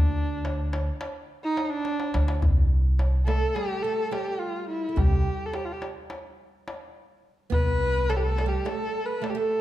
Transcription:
0.00 0.88 D2 loud
0.00 0.81 D4 medium
0.17 darbuka ka soft
0.45 darbuka tek medium
0.73 darbuka tek medium
1.01 darbuka tek medium
1.44 1.64 D#4 loud
1.57 darbuka tek medium
1.64 1.72 D#4 medium
1.70 2.30 D4 loud
1.85 darbuka tek medium
2.00 darbuka ka medium
2.14 2.39 D2 loud
2.14 darbuka tek medium
2.28 darbuka ka loud
2.42 3.43 C2 medium
2.42 darbuka dum loud
2.99 darbuka tek medium
3.26 3.55 A3 medium
3.26 3.57 A4 medium
3.26 darbuka tek medium
3.55 3.84 G3 medium
3.55 3.84 G4 loud
3.55 darbuka tek medium
3.83 4.11 A3 medium
3.83 4.14 A4 medium
4.11 4.88 G3 medium
4.11 4.41 G4 medium
4.11 darbuka tek medium
4.40 4.68 F4 medium
4.69 5.00 E4 medium
4.89 4.96 A3 soft
4.96 5.22 C2 medium
4.96 5.42 G3 medium
4.96 5.47 G4 medium
4.96 darbuka dum medium
5.46 5.57 A4 medium
5.54 5.67 G4 medium
5.54 darbuka tek medium
5.65 5.74 F4 medium
5.73 5.82 G4 medium
5.82 darbuka tek medium
6.10 darbuka tek medium
6.68 darbuka tek medium
7.50 8.53 C2 medium
7.50 8.09 B3 medium
7.50 8.11 B4 loud
7.50 darbuka dum medium
8.09 8.46 A3 medium
8.09 8.18 A4 medium
8.09 darbuka tek medium
8.17 8.26 G4 medium
8.24 8.50 A4 medium
8.38 darbuka tek medium
8.46 8.65 G3 medium
8.46 8.70 G4 medium
8.65 9.20 A3 medium
8.65 9.07 A4 medium
8.65 darbuka tek medium
9.06 9.24 B4 medium
9.22 9.34 A3 medium
9.22 9.32 A4 medium
9.22 darbuka tek medium
9.30 9.39 G4 medium
9.35 9.61 A3 medium
9.35 9.61 A4 medium

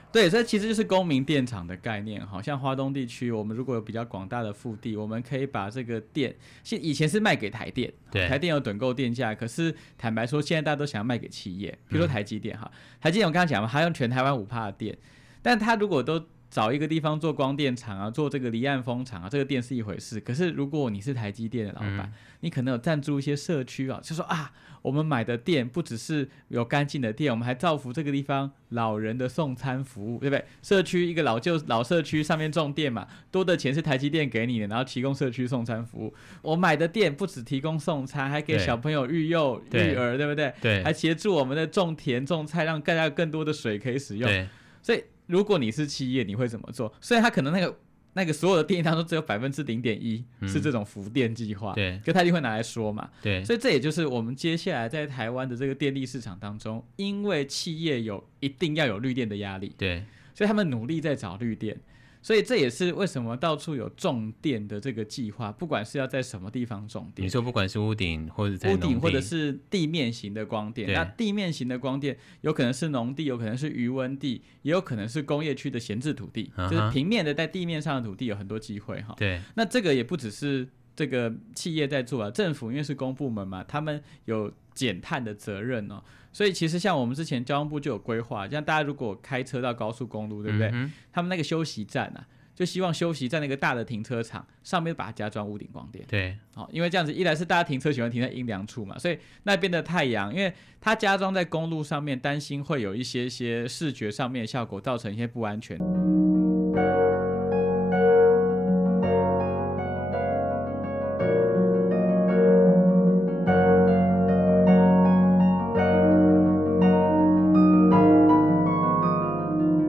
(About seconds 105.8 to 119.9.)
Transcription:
105.80 106.77 D#1 medium
105.80 106.78 D#2 medium
105.80 107.50 F#3 soft
105.80 106.33 A#3 soft
105.80 106.75 A#4 medium
105.80 106.78 D#5 medium
105.94 106.78 D#4 medium
106.34 107.32 A#3 soft
106.73 109.01 F#1 medium
106.73 109.02 F#2 medium
106.73 107.93 A#4 medium
106.73 107.92 C#5 medium
106.73 107.91 F#5 loud
106.92 108.10 C#4 medium
107.12 109.04 F#4 medium
107.33 107.72 A#3 medium
107.51 107.91 F#3 medium
107.51 108.17 G#5 loud
107.74 108.84 A#3 medium
107.92 108.66 F#3 medium
107.92 109.07 A#4 medium
107.92 109.03 C#5 medium
107.92 109.06 F#5 loud
108.12 108.48 C#4 medium
108.29 108.60 B3 medium
108.49 109.20 C#4 medium
108.67 109.06 F#3 medium
108.85 109.06 A#3 medium
109.02 111.23 F#1 medium
109.02 111.24 F#2 medium
109.02 110.12 C#5 medium
109.02 110.11 F5 medium
109.02 109.64 A#5 loud
109.21 110.30 C#4 medium
109.39 111.24 G#4 medium
109.39 111.24 G#5 medium
109.58 109.95 B3 soft
109.77 110.11 G#3 soft
109.77 110.38 F#5 medium
109.96 110.48 B3 medium
110.11 110.82 G#3 medium
110.11 111.24 B4 medium
110.11 110.82 C#5 medium
110.11 111.24 F5 medium
110.31 110.65 C#4 medium
110.50 110.79 B3 medium
110.66 111.73 C#4 medium
110.83 111.23 G#3 medium
110.83 111.18 C#5 medium
111.01 111.23 B3 medium
111.19 113.52 A#1 medium
111.19 113.52 A#2 medium
111.19 112.29 F#4 medium
111.19 112.28 A#4 medium
111.19 112.27 C#5 loud
111.38 111.90 A#3 soft
111.55 112.45 F#3 medium
111.74 112.08 C#4 medium
111.91 112.27 A#3 medium
111.91 112.56 D#5 medium
112.09 113.26 C#4 medium
112.28 112.87 A#3 medium
112.28 113.86 F#4 medium
112.28 113.47 A#4 medium
112.28 113.48 C#5 loud
112.46 113.05 F#3 medium
112.66 113.02 F3 medium
112.88 114.08 A#3 medium
113.07 114.27 F#3 medium
113.27 113.65 C#4 medium
113.46 115.73 F#1 medium
113.46 115.75 F#2 medium
113.46 115.74 A#4 medium
113.46 114.67 C#5 medium
113.46 114.66 F#5 loud
113.66 114.83 C#4 medium
113.87 116.10 F#4 medium
113.87 114.54 F5 loud
114.09 114.46 A#3 medium
114.28 114.65 F#3 medium
114.28 114.93 D#5 loud
114.47 115.58 A#3 medium
114.66 115.38 F#3 medium
114.66 115.81 C#5 medium
114.66 115.75 F#5 medium
114.66 115.38 A#5 loud
114.84 115.22 C#4 medium
115.04 115.35 B3 medium
115.04 115.67 G#5 loud
115.23 115.80 C#4 medium
115.39 116.45 F#3 medium
115.39 116.80 A#5 loud
115.59 116.28 A#3 medium
115.75 117.93 F#1 medium
115.75 117.94 F#2 medium
115.75 117.94 A#4 medium
115.75 116.81 D#5 medium
115.75 116.81 F#5 loud
115.93 117.00 D#4 medium
116.11 117.93 F#4 medium
116.29 116.64 A#3 medium
116.46 116.80 F#3 medium
116.65 117.71 A#3 medium
116.80 117.53 F#3 medium
116.80 117.94 D#5 medium
116.80 117.93 F#5 medium
116.80 117.93 A#5 loud
117.01 117.35 D#4 medium
117.18 117.49 C#4 medium
117.36 117.94 D#4 medium
117.54 117.94 F#3 medium
117.54 117.94 D#6 loud
117.73 117.94 A#3 medium
117.90 119.88 G#1 medium
117.90 119.88 G#2 medium
117.90 119.88 F5 medium
117.90 119.88 G#5 medium
117.90 118.28 B5 loud
118.10 119.20 F4 medium
118.28 118.82 B3 medium
118.28 119.88 B5 loud
118.48 119.01 F3 medium
118.66 119.88 G#3 medium
118.66 119.27 C#6 loud
118.83 119.88 B3 medium
119.02 119.77 F3 medium
119.02 119.88 D#6 loud
119.21 119.58 F4 medium
119.39 119.70 D#4 medium
119.59 119.88 F4 medium
119.79 119.88 F3 medium

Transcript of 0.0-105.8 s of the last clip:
对，这其实就是公民电厂的概念。好像华东地区，我们如果有比较广大的腹地，我们可以把这个电，现以前是卖给台电，对，台电有趸购电价。可是坦白说，现在大家都想要卖给企业，比如说台积电哈，嗯、台积电我刚刚讲嘛，它用全台湾五帕的电，但它如果都找一个地方做光电厂啊，做这个离岸风场啊，这个电是一回事。可是如果你是台积电的老板，嗯、你可能有赞助一些社区啊，就说啊，我们买的电不只是有干净的电，我们还造福这个地方老人的送餐服务，对不对？社区一个老旧老社区上面种电嘛，多的钱是台积电给你的，然后提供社区送餐服务。我买的电不只提供送餐，还给小朋友育幼育儿，对不对？对，还协助我们的种田种菜，让大家有更多的水可以使用。对，所以。如果你是企业，你会怎么做？虽然他可能那个那个所有的电当中只有百分之零点一是这种福电计划，对，可他一定会拿来说嘛，对，所以这也就是我们接下来在台湾的这个电力市场当中，因为企业有一定要有绿电的压力，对，所以他们努力在找绿电。所以这也是为什么到处有种电的这个计划，不管是要在什么地方种电。你说不管是屋顶或者在屋顶，或者是地面型的光电。那地面型的光电有可能是农地，有可能是余温地，也有可能是工业区的闲置土地，就是平面的在地面上的土地有很多机会哈。对，那这个也不只是这个企业在做啊，政府因为是公部门嘛，他们有减碳的责任哦。所以其实像我们之前交通部就有规划，像大家如果开车到高速公路，对不对？嗯、他们那个休息站啊。就希望休息在那个大的停车场上面，把它加装屋顶光电。对，好，因为这样子一来是大家停车喜欢停在阴凉处嘛，所以那边的太阳，因为它加装在公路上面，担心会有一些些视觉上面的效果，造成一些不安全。